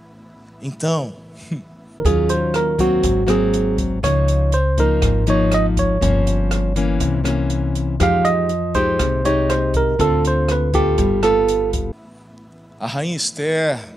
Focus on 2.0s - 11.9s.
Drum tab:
HH |xxxxxxxx|xxxxxxxx|xxxxxxxx|xxxxxxxx|
SD |--r--r--|r---r-r-|--r--r--|r---r-r-|
BD |o--oo--o|o--oo--o|o---o---|o--oo--o|

HH |xxxxxxxx|
SD |--r--r--|
BD |o--oo--o|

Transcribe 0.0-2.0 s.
Então,